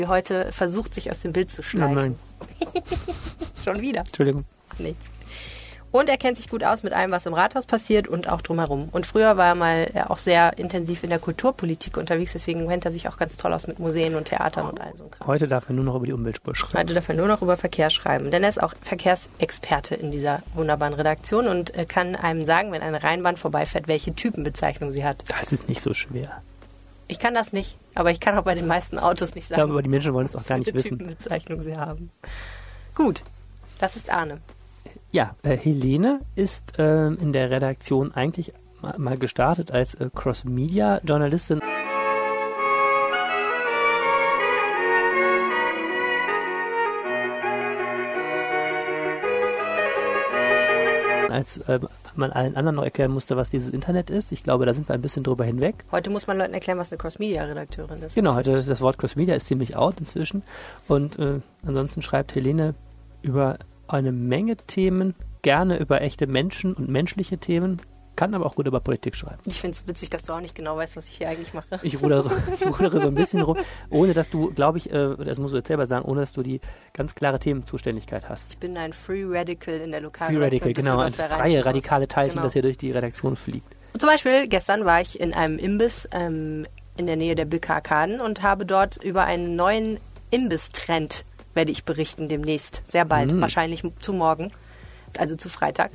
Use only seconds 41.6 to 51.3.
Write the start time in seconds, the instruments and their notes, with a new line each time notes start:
Already playing: cello C#2, viola A4
41.68 violin D#5 D#6
41.86 viola A4, violin C#5 C#6
42.58 cello E2, viola G#4, violin C#5 C#6
43.13 violin F#5 F#6
43.31 viola G#4, violin E5 E6
43.49 viola B4
43.66 cello F2, viola A#4, violin D5 D6
44.03 violin C#5 C#6
44.40 viola G#4, violin B4 B5
44.59 violin G#4 G#5
44.75 cello F#2, viola F#4, violin A#4 A#5
45.13 cello A#2, viola F#4, violin C#5 C#6
45.50 cello G#2, viola D#4, violin B4 B5
45.70 viola E4
45.89 cello F#2, viola F#4, violin B4 B5
46.27 viola G#4, violin A#4 A#5
46.46 viola F#4
46.66 viola A#4
46.85 viola G#4
47.05 cello B2, viola F#4, violin D#5
47.23 viola F#4
47.42 cello B2, viola F#4, violin G#4 G#5
47.60 viola F#4, violin F#5
47.70 violin E5
47.78 cello B2, viola F#4, violin F#4 D#5
47.97 viola F#4
48.14 cello D#3, viola F#4, violin B4 F#5
48.33 viola F#4
48.51 cello D#3, viola F#4, violin A#4
48.69 viola F#4
48.87 cello D#3, viola F#4
49.05 viola F#4
49.22 cello G#2, violin G#4 B4, viola G#4
49.42 viola G#4
49.58 cello G#2, viola G#4, violin B4 E5
49.77 viola G#4, violin D#5
49.86 violin C#5
49.95 cello G#2, viola G#4, violin B4 C#5
50.13 viola G#4, violin C#5
50.31 cello B2, viola G#4, violin B4 D#5
50.49 viola G#4
50.68 cello B2, viola G#4, violin A#4
50.85 viola G#4
51.03 cello B2, viola G#4, violin G#4
51.22 viola G#4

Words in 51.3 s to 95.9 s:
als äh, man allen anderen noch erklären musste, was dieses Internet ist. Ich glaube, da sind wir ein bisschen drüber hinweg. Heute muss man Leuten erklären, was eine Cross-Media-Redakteurin ist. Genau, heute das Wort Cross-Media ist ziemlich out inzwischen. Und äh, ansonsten schreibt Helene über eine Menge Themen, gerne über echte Menschen und menschliche Themen, kann aber auch gut über Politik schreiben. Ich finde es witzig, dass du auch nicht genau weißt, was ich hier eigentlich mache. Ich rudere, ich rudere so ein bisschen rum, ohne dass du, glaube ich, äh, das musst du jetzt selber sagen, ohne dass du die ganz klare Themenzuständigkeit hast. Ich bin ein Free Radical in der Free Lokalredaktion. Radical, genau, ein freie, radikale Teilchen, Genau. das hier durch die Redaktion fliegt. Zum Beispiel, gestern war ich in einem Imbiss ähm, in der Nähe der Bücker Arkaden und habe dort über einen neuen Imbiss-Trend werde ich berichten demnächst. Sehr bald, Mm. wahrscheinlich zu morgen, also zu Freitag.